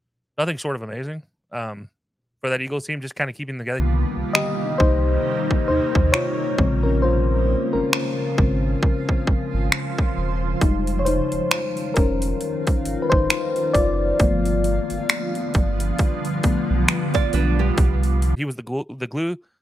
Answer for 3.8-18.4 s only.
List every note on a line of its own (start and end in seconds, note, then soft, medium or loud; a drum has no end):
3.80 4.04 C2 medium
3.80 6.56 C3 medium
3.80 4.75 D#3 medium
3.80 6.56 D#3 medium
3.80 4.75 G3 medium
3.80 6.54 G3 medium
3.80 4.76 A#3 medium
3.80 8.34 A#3 medium
3.80 6.55 D#4 medium
4.16 4.24 C2 soft
4.33 4.77 G4 medium
4.33 4.76 D#5 loud
4.33 finger snap loud
4.78 5.17 C2 medium
4.78 5.66 D#4 medium
4.78 5.67 C5 loud
4.78 kick loud
5.51 kick medium
5.68 5.79 D#2 soft
5.68 6.11 D#4 medium
5.68 6.15 C5 medium
5.95 6.11 D#2 medium
5.95 kick loud
6.12 6.81 F4 medium
6.12 6.86 C#5 loud
6.12 finger snap loud
6.58 7.55 A#1 loud
6.58 7.89 C#3 medium
6.58 10.58 C#3 medium
6.58 14.16 F3 medium
6.58 7.89 G#3 soft
6.58 7.89 C4 medium
6.58 10.58 F4 medium
6.58 kick loud
6.83 7.02 C#4 medium
6.83 7.03 A#4 medium
7.02 7.70 F4 medium
7.02 7.76 C5 medium
7.73 7.81 G#1 soft
7.73 10.13 C#4 medium
7.73 10.12 A#4 medium
7.93 finger snap loud
8.37 8.75 G#1 medium
8.37 8.78 C#3 soft
8.37 8.78 G#3 soft
8.37 8.79 C4 medium
8.37 12.36 C5 medium
8.37 kick loud
8.83 kick loud
9.09 kick medium
9.27 9.38 G#1 soft
9.27 kick medium
9.53 9.69 G#1 medium
9.72 finger snap loud
9.98 kick medium
10.17 10.54 E1 medium
10.61 11.21 F1 loud
10.61 14.17 D#3 medium
10.61 11.92 G3 medium
10.61 11.92 G#3 soft
10.61 11.06 D#4 medium
10.61 17.74 F4 medium
10.61 kick loud
10.61 closed hi-hat medium
10.87 closed hi-hat soft
10.99 11.06 C#5 medium
11.05 11.92 D#4 medium
11.05 11.98 C5 medium
11.05 closed hi-hat medium
11.32 11.40 F1 soft
11.32 closed hi-hat soft
11.51 finger snap loud
11.51 closed hi-hat medium
11.77 closed hi-hat soft
11.94 12.34 F1 medium
11.94 13.00 C#4 medium
11.94 13.06 A#4 medium
11.94 kick loud
11.94 closed hi-hat medium
12.22 closed hi-hat medium
12.40 14.18 A#3 medium
12.40 closed hi-hat medium
12.67 kick medium
12.67 closed hi-hat soft
12.85 12.96 G#1 soft
12.85 closed hi-hat medium
13.02 13.11 B4 medium
13.10 13.27 G#1 medium
13.10 13.72 D#4 medium
13.10 13.76 C5 medium
13.10 kick loud
13.30 finger snap loud
13.30 closed hi-hat medium
13.56 closed hi-hat soft
13.73 14.12 F#1 medium
13.73 15.51 F4 medium
13.73 15.49 D5 loud
13.73 kick medium
13.73 closed hi-hat medium
14.19 14.79 G1 loud
14.19 17.75 D3 medium
14.19 14.82 F3 medium
14.19 17.75 F3 medium
14.19 18.36 G3 medium
14.19 14.82 A3 medium
14.19 17.75 B3 medium
14.19 14.83 B3 medium
14.19 kick loud
14.19 closed hi-hat medium
14.45 closed hi-hat soft
14.64 closed hi-hat medium
14.90 14.98 G1 soft
14.90 closed hi-hat soft
15.09 finger snap loud
15.09 closed hi-hat medium
15.35 closed hi-hat soft
15.54 15.92 G1 medium
15.54 kick loud
15.54 closed hi-hat medium
15.80 closed hi-hat medium
15.98 kick medium
15.98 closed hi-hat medium
16.25 closed hi-hat soft
16.43 16.54 B1 soft
16.43 16.84 F3 soft
16.43 16.84 A3 soft
16.43 16.84 B3 medium
16.43 kick medium
16.43 closed hi-hat medium
16.70 16.85 B1 medium
16.88 finger snap loud
16.88 closed hi-hat medium
17.14 17.33 F4 medium
17.14 17.32 D5 medium
17.14 kick medium
17.14 closed hi-hat soft
17.33 17.71 B1 medium
17.33 17.58 D4 medium
17.33 17.58 B4 medium
17.33 closed hi-hat medium
17.59 18.02 B3 medium
17.59 18.02 G4 medium
17.78 18.36 C2 medium
17.78 18.36 C3 medium
17.78 18.36 D#3 medium
17.78 18.36 A#3 medium
17.78 18.36 D#4 medium
17.78 kick loud
17.78 closed hi-hat medium
18.03 closed hi-hat soft
18.22 closed hi-hat medium